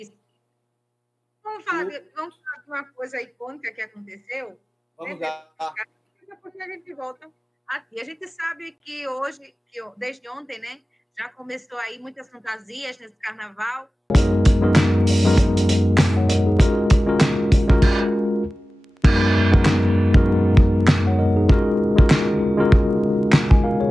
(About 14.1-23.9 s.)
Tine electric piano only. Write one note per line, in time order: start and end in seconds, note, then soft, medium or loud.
14.10 14.43 F#2 medium
14.10 14.31 G#4 medium
14.10 14.30 C#5 medium
14.14 14.43 G#3 medium
14.14 14.44 B3 medium
14.14 14.44 D#4 medium
14.14 14.44 F#4 medium
14.14 14.45 A#4 medium
14.61 14.99 F#2 medium
14.61 14.99 G#3 medium
14.61 14.99 B3 medium
14.61 15.00 D#4 medium
14.61 15.00 F#4 medium
14.61 15.00 A#4 medium
15.24 15.98 F#2 medium
15.24 15.98 G#3 medium
15.24 15.99 B3 medium
15.24 15.69 D#4 medium
15.24 15.69 F#4 medium
15.24 15.69 A#4 medium
16.17 16.29 C#5 medium
16.17 16.29 F#5 medium
16.29 16.46 A#4 medium
16.29 16.46 D#5 medium
16.46 16.76 D#4 medium
16.46 16.75 G#4 medium
16.59 16.88 G#3 medium
16.59 16.88 C#4 medium
16.59 16.89 F4 medium
16.59 16.89 F#4 medium
16.59 16.89 A#4 loud
17.06 17.44 G#3 medium
17.06 17.44 C#4 medium
17.06 17.45 F4 medium
17.06 17.45 F#4 medium
17.06 17.45 A#4 medium
17.68 18.42 G#3 medium
17.68 18.42 C#4 medium
17.68 18.43 F4 medium
17.68 18.43 F#4 medium
17.68 18.43 A#4 loud
19.04 19.33 F#2 medium
19.04 19.33 G#3 medium
19.04 19.33 B3 medium
19.04 19.34 D#4 medium
19.04 19.34 F#4 medium
19.04 19.34 A#4 medium
19.51 19.89 F#2 medium
19.51 19.89 G#3 medium
19.51 19.89 B3 medium
19.51 19.89 D#4 medium
19.51 19.90 F#4 medium
19.51 19.90 A#4 medium
20.14 20.88 F#2 medium
20.14 20.88 G#3 medium
20.14 20.88 B3 medium
20.14 20.58 D#4 medium
20.14 20.59 F#4 medium
20.14 20.59 A#4 loud
21.07 21.19 C#5 medium
21.07 21.18 F#5 medium
21.19 21.36 A#4 medium
21.19 21.36 D#5 medium
21.36 21.66 D#4 medium
21.36 21.65 G#4 medium
21.49 21.78 G#3 medium
21.49 21.78 C#4 medium
21.49 21.79 F4 medium
21.49 21.79 F#4 medium
21.49 21.79 A#4 loud
21.96 22.34 G#3 medium
21.96 22.34 C#4 medium
21.96 22.34 F4 medium
21.96 22.35 F#4 medium
21.96 22.35 A#4 medium
22.57 23.32 G#3 medium
22.57 23.32 C#4 medium
22.57 23.33 F4 medium
22.57 23.33 F#4 medium
22.57 23.33 A#4 loud
23.50 23.63 D#5 medium
23.50 23.63 G#5 medium
23.64 23.81 A#4 medium
23.64 23.81 F5 medium
23.80 23.90 G#4 medium
23.80 23.90 C#5 medium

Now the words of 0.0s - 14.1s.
Isso. Vamos falar, de, vamos falar de uma coisa icônica que aconteceu? Vamos lá. Depois a gente volta aqui. A gente sabe que hoje, que desde ontem, né, já começou aí muitas fantasias nesse carnaval,